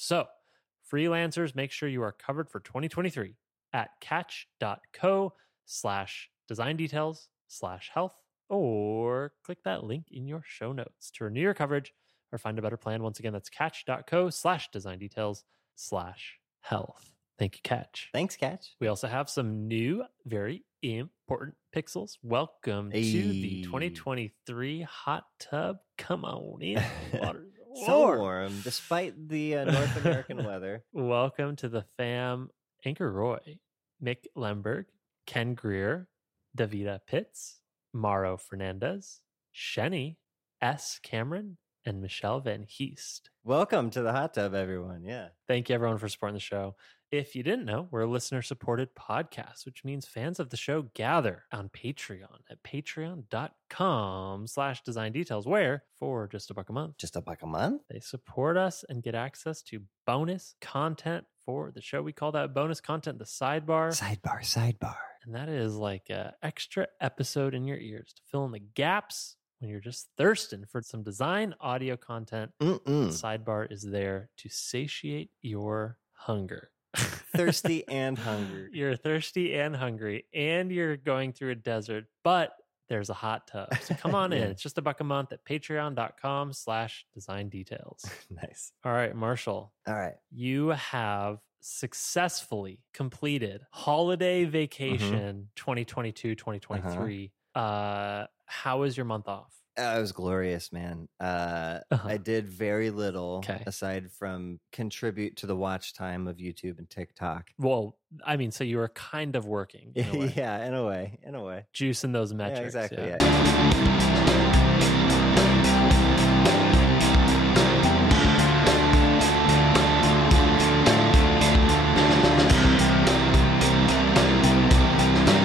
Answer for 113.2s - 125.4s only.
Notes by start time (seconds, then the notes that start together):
Already playing: D3 F3 A3 D4 F4 A4
113.20 D2 A3 D4
113.32 closed hi-hat
113.42 D2 D3 A3 D4 F4 A4, closed hi-hat
113.47 D4
113.56 D4 F4 A4
113.61 A3
113.69 C2 C3 E3 G3 C4 E4 A#4, kick, closed hi-hat
113.73 G3 C4
113.86 kick
113.98 C2 G3 C4 G4, closed hi-hat
114.14 snare
114.25 C2 C3 G3 C4 E4 A#4, snare, closed hi-hat
114.30 C4
114.53 C3 E3, kick, closed hi-hat
114.79 C2 C3 E3 G3 A#3 C4 E4 A#4, closed hi-hat
115.08 C2 E3 G3 C4, closed hi-hat
115.33 C2 C3 G3 A#3 C4 E4 A#4, snare, closed hi-hat
115.38 C4
115.62 C2 G3 C4 G4, closed hi-hat
115.89 C2 C3 E3 G3 C4 E4 A#4, kick, closed hi-hat
115.94 C4
116.17 C2 G3 C4 G4, closed hi-hat
116.44 G2 C3 G3 C4 E4 A#4, snare, closed hi-hat
116.49 C4
116.73 C2 E3, kick, closed hi-hat
117.00 C2 C3 E3 G3 A#3 C4 E4 A#4, closed hi-hat
117.15 kick
117.28 E3 G3 C4, closed hi-hat
117.55 C2 C3 G3 A#3 C4 E4 A#4, snare, closed hi-hat
117.59 C4
117.83 E2 C4 G4, closed hi-hat
117.87 G3
118.09 D2 D3 F3 A3 D4 F4 A4, kick, crash
118.14 D4
118.25 kick
118.38 D2 D4 F4, closed hi-hat
118.42 A3
118.64 D2 D3 A3 D4 F4 A4, snare, closed hi-hat
118.69 D4
118.93 D3 F3, kick, closed hi-hat
119.19 D2 D3 A3 D4 F4 A4, closed hi-hat
119.48 D2 F3 D4, closed hi-hat
119.52 A3
119.74 D2 D3 A3 D4 F4 A4, snare, closed hi-hat
119.79 D4
120.03 D2 D4 F4, closed hi-hat
120.07 A3
120.30 D2 D3 F3 A3 D4 F4 A4, kick, closed hi-hat
120.57 D2 A3 D4 F4, closed hi-hat
120.85 A2 D3 A3 D4 F4 A4, snare, closed hi-hat
120.89 D4
121.13 D2 F3, kick, closed hi-hat
121.41 D2 D3 A3 D4 F4 A4, closed hi-hat
121.55 kick
121.67 F3 D4, closed hi-hat
121.72 A3
121.96 D2 D3 A3 D4 F4 A4, snare
122.09 snare
122.22 D2 A3 D4 F4, snare
122.38 snare
122.49 C2 C3 E3 G3 C4 E4 A#4, kick, closed hi-hat, crash
122.65 kick
122.78 C2 G3 C4 G4, closed hi-hat
123.05 C2 C3 G3 C4 E4 A#4, snare, closed hi-hat
123.09 C4
123.34 C3 E3, kick, closed hi-hat
123.60 C2 C3 E3 G3 A#3 C4 E4 A#4, closed hi-hat
123.88 C2 E3 G3 C4, closed hi-hat
124.15 C2 C3 G3 A#3 C4 E4 A#4, snare, closed hi-hat
124.43 C2 G3 C4 G4, closed hi-hat
124.71 C2 C3 E3 G3 C4 E4 A#4, kick, closed hi-hat
124.98 C2 G3 C4 G4, closed hi-hat
125.14 snare
125.25 G2 C3 G3 C4 E4 A#4, snare, closed hi-hat
125.30 C4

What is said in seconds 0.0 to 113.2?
So, freelancers, make sure you are covered for 2023 at catch.co slash design details slash health, or click that link in your show notes to renew your coverage or find a better plan. Once again, that's catch.co slash design details slash health. Thank you, Catch. Thanks, Catch. We also have some new, very important pixels. Welcome to the 2023 hot tub. Come on in. Water's So warm. warm, despite the uh, North American weather. Welcome to the fam Anchor Roy, Mick Lemberg, Ken Greer, Davida Pitts, Maro Fernandez, Shenny, S. Cameron, and Michelle Van Heest. Welcome to the hot tub, everyone. Yeah. Thank you, everyone, for supporting the show. If you didn't know, we're a listener supported podcast, which means fans of the show gather on Patreon at patreon.com slash design details, where for just a buck a month, Just a buck a month? they support us and get access to bonus content for the show. We call that bonus content the sidebar. Sidebar, sidebar. And that is like a extra episode in your ears to fill in the gaps when you're just thirsting for some design audio content. Mm-mm. sidebar is there to satiate your hunger. Thirsty and hungry. You're thirsty and hungry, and you're going through a desert, but there's a hot tub. So come on in. It's just a buck a month at patreon.com slash design details. nice. All right, Marshall, All right. you have successfully completed holiday vacation 2022 2023 uh how was your month off Uh, it was glorious, man. Uh, Uh-huh. I did very little Okay. aside from contribute to the watch time of YouTube and TikTok. well i mean so you were kind of working in a way, yeah, in a way, in a way. juicing those metrics yeah, exactly. yeah.